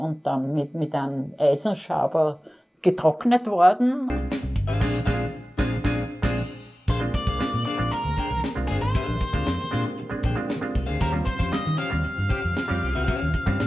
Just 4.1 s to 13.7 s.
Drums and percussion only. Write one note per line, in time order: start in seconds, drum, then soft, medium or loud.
4.18 closed hi-hat soft
4.32 snare loud
4.56 kick medium
4.56 closed hi-hat medium
4.69 closed hi-hat medium
4.81 kick loud
4.81 snare loud
4.81 crash loud
5.07 kick loud
5.07 snare loud
5.59 kick loud
5.59 snare loud
5.85 kick medium
5.85 snare loud
6.23 kick loud
6.23 snare loud
6.23 crash medium
6.88 kick loud
6.88 closed hi-hat loud
7.01 closed hi-hat soft
7.14 kick loud
7.14 closed hi-hat medium
7.27 kick loud
7.27 closed hi-hat soft
7.41 snare loud
7.53 closed hi-hat soft
7.66 closed hi-hat medium
7.79 closed hi-hat medium
7.92 closed hi-hat medium
8.05 closed hi-hat soft
8.18 kick medium
8.18 closed hi-hat medium
8.31 closed hi-hat medium
8.44 snare loud
8.56 closed hi-hat medium
8.69 open hi-hat medium
8.82 closed hi-hat soft
8.95 kick loud
8.95 closed hi-hat loud
9.08 closed hi-hat soft
9.21 kick loud
9.21 closed hi-hat medium
9.34 kick medium
9.34 closed hi-hat soft
9.47 snare loud
9.59 closed hi-hat medium
9.72 closed hi-hat medium
9.86 closed hi-hat medium
9.98 closed hi-hat medium
10.10 closed hi-hat soft
10.23 kick loud
10.23 closed hi-hat medium
10.36 closed hi-hat medium
10.50 snare loud
10.62 closed hi-hat medium
10.75 kick medium
10.75 open hi-hat medium
10.88 closed hi-hat medium
11.00 kick loud
11.00 closed hi-hat loud
11.14 closed hi-hat soft
11.26 kick loud
11.26 closed hi-hat medium
11.40 kick medium
11.40 closed hi-hat medium
11.53 snare loud
11.65 snare soft
11.65 closed hi-hat medium
11.79 closed hi-hat medium
11.92 closed hi-hat medium
12.04 closed hi-hat medium
12.17 closed hi-hat soft
12.30 kick loud
12.30 closed hi-hat medium
12.43 closed hi-hat soft
12.57 snare loud
12.69 closed hi-hat medium
12.82 open hi-hat medium
12.95 closed hi-hat medium
13.08 kick loud
13.08 closed hi-hat loud
13.21 closed hi-hat soft
13.34 kick loud
13.34 closed hi-hat medium
13.47 kick loud
13.47 closed hi-hat medium
13.60 snare loud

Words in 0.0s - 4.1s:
und dann mit, mit einem Eisenschaber getrocknet worden